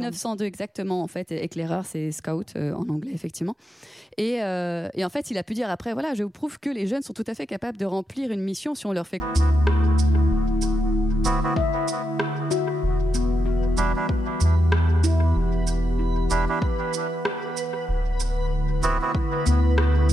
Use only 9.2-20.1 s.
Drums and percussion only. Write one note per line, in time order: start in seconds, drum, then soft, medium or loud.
9.35 shaker soft
9.67 cross-stick medium
9.99 shaker soft
10.62 shaker soft
11.25 shaker soft
11.56 kick medium
11.88 shaker medium
12.19 cross-stick medium
12.51 shaker soft
13.14 shaker soft
13.77 shaker medium
14.09 kick loud
14.41 shaker medium
14.72 cross-stick medium
15.04 shaker medium
15.67 shaker medium
16.30 shaker medium
16.62 kick loud
16.94 shaker medium
17.25 cross-stick medium
17.57 shaker medium
18.20 shaker soft
18.83 shaker soft
19.15 kick loud
19.46 shaker medium
19.78 cross-stick medium